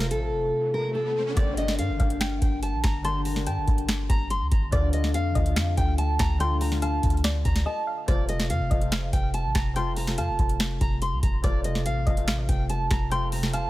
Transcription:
Already playing: F1, riser
0.00 C3 A3 F4, snare
0.11 A1 A4, closed hi-hat
0.32 F1
0.74 A#4
0.95 A4
1.34 G1 D3 A#3 G4 D5, kick, closed hi-hat
1.57 D#5, closed hi-hat
1.68 snare
1.79 G2 F5, closed hi-hat
1.89 G1
1.98 G1 D3 A#3 G4 F5, kick, closed hi-hat
2.08 D3 A#3 G4, closed hi-hat
2.21 G5, finger snap, snare, closed hi-hat
2.42 G1 G5, kick, closed hi-hat
2.63 A5, closed hi-hat
2.73 A#1
2.84 G1 A#5, finger snap, kick, snare, closed hi-hat
3.03 D3 A#3 G4 A5 C6, closed hi-hat
3.25 A#5, open hi-hat
3.34 D3 A#3 G4, snare
3.47 G2 G5 A5, closed hi-hat
3.57 G1
3.68 G1, kick, closed hi-hat
3.78 closed hi-hat
3.88 finger snap, snare, closed hi-hat
4.09 G1 A#5, kick, closed hi-hat
4.30 C6, closed hi-hat
4.41 D2
4.51 G1 A#5, kick, closed hi-hat
4.71 D2 D3 A3 F4 D5, kick, closed hi-hat
4.93 D#5, closed hi-hat
5.04 snare
5.14 F2 F5, closed hi-hat
5.34 D2 D3 A3 F4 D#5, kick, closed hi-hat
5.44 D3 A3 F4, closed hi-hat
5.56 F2 F5, finger snap, snare, closed hi-hat
5.77 D2 G5, kick, closed hi-hat
5.98 A5, closed hi-hat
6.19 D2 A5 A#5, finger snap, kick, snare, closed hi-hat
6.38 D3 A3 F4 G5 C6, closed hi-hat
6.61 A#5, open hi-hat
6.70 D3 A3 F4, snare
6.82 F5 A5, closed hi-hat
7.03 D2, kick, closed hi-hat
7.10 closed hi-hat
7.17 closed hi-hat
7.24 D5, finger snap, snare, closed hi-hat
7.45 D2 A#5, kick, closed hi-hat
7.56 snare, closed hi-hat
7.66 D#5 A5
7.87 F5
8.06 F1 C3 A3 F4 C5 D5, kick, closed hi-hat
8.29 D#5, closed hi-hat
8.40 snare
8.50 F2 F5, closed hi-hat
8.60 F1
8.69 F1 C3 A3 F4 D#5, kick, closed hi-hat
8.80 C3 A3 F4, closed hi-hat
8.92 F5, finger snap, snare, closed hi-hat
9.13 F1 G5, kick, closed hi-hat
9.34 A5, closed hi-hat
9.44 A1
9.55 F1 A5 A#5, finger snap, kick, snare, closed hi-hat
9.74 C3 A3 F4 G5 C6, closed hi-hat
9.96 A#5, open hi-hat
10.06 C3 A3 F4, snare
10.18 F2 F5 A5, closed hi-hat
10.28 F1
10.39 F1, kick, closed hi-hat
10.49 closed hi-hat
10.60 finger snap, snare, closed hi-hat
10.81 F1 A#5, kick, closed hi-hat
11.02 C6, closed hi-hat
11.12 C2
11.23 F1 A#5, kick, closed hi-hat
11.42 F1 C3 A3 F4 D5, kick, closed hi-hat
11.64 D#5, closed hi-hat
11.75 snare
11.86 A1 F5, closed hi-hat
12.05 F1 C3 A3 F4 D#5, kick, closed hi-hat
12.15 C3 A3 F4, closed hi-hat
12.28 A1 F5, finger snap, snare, closed hi-hat
12.49 F1 G5, kick, closed hi-hat
12.70 A5, closed hi-hat
12.91 F1 A5 A#5, finger snap, kick, snare, closed hi-hat
13.10 C3 A3 F4 G5 C6, closed hi-hat
13.32 A#5, open hi-hat
13.41 C3 A3 F4, snare
13.53 F5 A5, closed hi-hat

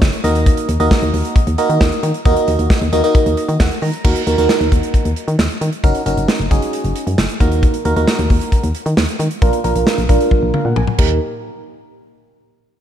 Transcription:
Already playing: C#4 D#4 F#4 A#4 C#5
0.02 F#1, kick, snare
0.13 closed hi-hat
0.24 D#2 A#3 D#4 F#4 A#4 D#5, closed hi-hat
0.35 closed hi-hat
0.46 kick, closed hi-hat
0.57 closed hi-hat
0.69 D#2, closed hi-hat
0.80 D#2 A#3 D#4 F#4 A#4 D#5, closed hi-hat
0.91 kick, snare
1.02 D#2, closed hi-hat
1.14 D#2, open hi-hat
1.25 closed hi-hat
1.36 kick, closed hi-hat
1.47 D#2, closed hi-hat
1.58 A#3 D#4 F#4 A#4 D#5, closed hi-hat
1.70 D#3, closed hi-hat
1.81 D#2, kick, snare
1.92 closed hi-hat
2.03 D#3, closed hi-hat
2.14 closed hi-hat
2.25 D#2 A#3 D#4 F#4 A#4 D#5, kick, closed hi-hat
2.36 closed hi-hat
2.48 D#2, closed hi-hat
2.59 D#2, closed hi-hat
2.70 kick, snare
2.81 D#2, closed hi-hat
2.93 D#2 A#3 D#4 F#4 A#4 D#5, closed hi-hat
3.04 A#3 D#4 F#4 A#4 D#5, closed hi-hat
3.15 kick, closed hi-hat
3.26 D#2, closed hi-hat
3.37 D#5, closed hi-hat
3.49 D#3, closed hi-hat
3.60 D#2 F#5, kick, snare
3.71 closed hi-hat
3.82 D#3 A#5, open hi-hat
3.93 closed hi-hat
4.05 D#2 A#3 D#4 F#4 A#4, kick, crash
4.16 closed hi-hat
4.27 D#2 A#3 D#4 F#4 A#4, closed hi-hat
4.38 D#2 A#3 D#4 F#4 A#4, closed hi-hat
4.49 snare
4.60 D#2, closed hi-hat
4.72 D#2, kick, closed hi-hat
4.83 closed hi-hat
4.94 kick, closed hi-hat
5.05 D#2, closed hi-hat
5.16 closed hi-hat
5.28 D#3, closed hi-hat
5.39 D#2, snare
5.50 closed hi-hat
5.61 D#3, closed hi-hat
5.73 closed hi-hat
5.84 F#1 C#4 D#4 F#4 A#4, kick, closed hi-hat
5.95 closed hi-hat
6.06 F#1 C#4 D#4 F#4 A#4, closed hi-hat
6.17 F#1, closed hi-hat
6.28 snare
6.40 F#1, closed hi-hat
6.51 F#1 C#4 D#4 F#4 G#4, kick, closed hi-hat
6.62 closed hi-hat
6.73 closed hi-hat
6.84 F#1, closed hi-hat
6.96 closed hi-hat
7.07 F#2, closed hi-hat
7.18 F#1, snare
7.29 closed hi-hat
7.40 D#2 A#3 D#4 F#4 A#4, kick, closed hi-hat
7.52 closed hi-hat
7.63 kick, closed hi-hat
7.74 closed hi-hat
7.85 D#2 A#3 D#4 F#4 A#4, closed hi-hat
7.96 D#2 A#3 D#4 F#4 A#4, closed hi-hat
8.08 snare
8.19 D#2, closed hi-hat
8.30 D#2, kick, open hi-hat
8.41 closed hi-hat
8.52 kick, closed hi-hat
8.63 D#2, closed hi-hat
8.75 closed hi-hat
8.86 D#3, closed hi-hat
8.97 D#2, snare
9.08 closed hi-hat
9.20 D#3, closed hi-hat
9.31 closed hi-hat
9.42 A#1 A#3 D4 F4 A#4, kick, closed hi-hat
9.53 closed hi-hat
9.64 A#1 A#3 D4 F4 A#4, closed hi-hat
9.76 A#1, closed hi-hat
9.87 snare
9.98 A#1, closed hi-hat
10.09 A#1 A#3 D4 F4 A#4, kick, closed hi-hat
10.20 closed hi-hat
10.31 kick, high tom
10.43 A#1
10.54 F5, mid tom
10.65 A#2 F#5
10.76 A#1 G#5, mid tom
10.87 mid tom
10.99 D#2 A#3 D#4 G4 A#4, kick, crash

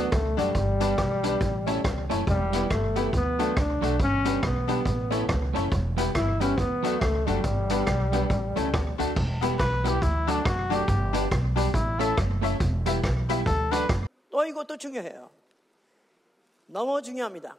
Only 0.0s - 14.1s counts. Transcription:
Already playing: B3
0.12 C#2 A3, kick, cross-stick, closed hi-hat
0.37 F#1 F#3 G3 A3 D4 F#4 A4 D5, closed hi-hat
0.55 G1, kick, closed hi-hat
0.80 G3 B3 D4 G4 B4 D5, closed hi-hat
0.98 B1, kick, cross-stick, closed hi-hat
1.23 G3 B3 D4 G4 B4 D5, closed hi-hat
1.41 A1, kick, closed hi-hat
1.67 A3 C#4 E4 A4 C#5, closed hi-hat
1.84 C#2 A4 C#5, kick, cross-stick, closed hi-hat
2.10 F#1 A3 C#4 E4 A4 C#5, closed hi-hat
2.27 E1 G3, kick, closed hi-hat
2.52 G3 B3 E4 G4 B4, closed hi-hat
2.70 G1 A3, kick, cross-stick, closed hi-hat
2.96 G3 B3 E4 G4 B4, closed hi-hat
3.13 D2 B3, kick, closed hi-hat
3.39 F#3 A3 D4 F#4 A4, closed hi-hat
3.57 C#2 D4, kick, cross-stick, closed hi-hat
3.81 B1 F#3 A3 D4 F#4 A4, closed hi-hat
4.00 G1 C#4, kick, closed hi-hat
4.25 G3 B3 D4 G4 B4, closed hi-hat
4.43 B1 B3, kick, cross-stick, closed hi-hat
4.68 G3 B3 D4 G4 B4, closed hi-hat
4.85 A1, kick, closed hi-hat
5.11 A3 C#4 E4 A4 C#5, closed hi-hat
5.29 C#2 A4 C#5, kick, cross-stick, closed hi-hat
5.53 F#1 A3 C#4 E4 A4 C#5, closed hi-hat
5.72 E1, kick, closed hi-hat
5.97 G3 B3 E4 G4 B4, closed hi-hat
6.15 G1 E4, kick, cross-stick, closed hi-hat
6.40 G3 B3 C#4 E4 G4 B4, closed hi-hat
6.58 D2 B3, kick, closed hi-hat
6.83 F#3 A3 D4 F#4 A4, closed hi-hat
7.00 C#2 A3, kick, cross-stick, closed hi-hat
7.26 F#1 F#3 G3 A3 D4 F#4 A4, closed hi-hat
7.44 G1, kick, closed hi-hat
7.70 G3 B3 D4 G4 B4, closed hi-hat
7.87 B1, kick, cross-stick, closed hi-hat
8.12 G3 B3 D4 G4 B4, closed hi-hat
8.30 A1, kick, closed hi-hat
8.56 C#2 A3 C#4 E4 A4, closed hi-hat
8.73 D2 F#4 A4, kick, cross-stick, closed hi-hat
8.98 D2 A3 D4 F#4 A4, closed hi-hat
9.16 E1, kick, crash
9.41 G3 B3 E4 G4 B4, closed hi-hat
9.59 B1 B4, kick, cross-stick, closed hi-hat
9.84 G3 B3 E4 G4 B4, closed hi-hat
10.02 D2 E4, kick, closed hi-hat
10.27 F#3 A3 D4 F#4 A4 D5, closed hi-hat
10.31 D4
10.44 F#1 F#4, muted clean electric guitar stroke, kick, cross-stick, closed hi-hat
10.70 F#3 A3 D4 F#4 A4 D5, closed hi-hat
10.75 G4
10.88 G1, kick, closed hi-hat
11.13 G3 B3 D4 G4 B4 D5, closed hi-hat
11.31 B1, kick, cross-stick, closed hi-hat
11.56 G3 B3 D4 G4 B4 D5, closed hi-hat
11.74 A1 E4, kick, closed hi-hat
11.99 A3 C#4 E4 A4 C#5 E5, closed hi-hat
12.17 F#1 C#5 E5, kick, cross-stick, closed hi-hat
12.41 A3 C#4 E4 A4 C#5 E5, closed hi-hat
12.60 E1, kick, closed hi-hat
12.86 G3 B3 E4 G4 B4 E5, closed hi-hat
13.03 B1, kick, cross-stick, closed hi-hat
13.29 G3 B3 E4 G4 B4 E5, closed hi-hat
13.46 D2 A4, kick, closed hi-hat
13.71 F#3 A3 D4 F#4 A4 B4 D5, closed hi-hat
13.89 F#1, muted clean electric guitar stroke, kick, cross-stick, closed hi-hat

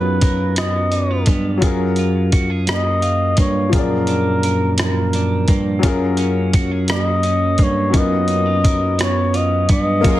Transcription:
Already playing: F#2 F#3 B3 C#4 D#4 F4 G#4 B4
0.21 A#4, kick, closed hi-hat
0.56 B3 D#5, cross-stick, closed hi-hat
0.92 D#4, closed hi-hat
1.11 F4
1.26 G2 B3, kick, closed hi-hat
1.58 F#3 F4
1.62 F#2 F#3 G#4, kick, closed hi-hat
1.67 A#4
1.96 F4, closed hi-hat
2.32 F#4, kick, closed hi-hat
2.50 G#4
2.67 A#3 D#5, cross-stick, closed hi-hat
3.02 F4, closed hi-hat
3.37 G2 A#3 C#5, kick, closed hi-hat
3.69 A#2 F3 F4, kick, closed hi-hat
3.74 F#2 G#4 A#4
3.78 D5
4.07 D4, closed hi-hat
4.43 A#4, closed hi-hat
4.78 F3 A#4, cross-stick, closed hi-hat
5.13 D4, closed hi-hat
5.48 G2 A#3, kick, closed hi-hat
5.79 F#3 C#4
5.83 F#2 F#3 F4 G#4, kick, closed hi-hat
5.88 A#4
6.17 C#4, closed hi-hat
6.53 F#4, kick, closed hi-hat
6.71 G#4
6.88 A#3 D#5, cross-stick, closed hi-hat
7.23 C#4, closed hi-hat
7.58 G2 A#3, kick, closed hi-hat
7.63 C#5
7.90 F#3 C#4 D#4, kick, closed hi-hat
7.95 F#2 B3 F4 A#4 D#5
8.28 D#4, closed hi-hat
8.46 F4
8.64 A#4, kick, closed hi-hat
8.98 B3 C#5, cross-stick, closed hi-hat
9.34 F4 D#5, closed hi-hat
9.69 G2 B3 D#5, kick, closed hi-hat
10.01 F#3 A#3 F4, kick, closed hi-hat
10.05 F#2 A#3 F4 G#4 A#4
10.10 A#4

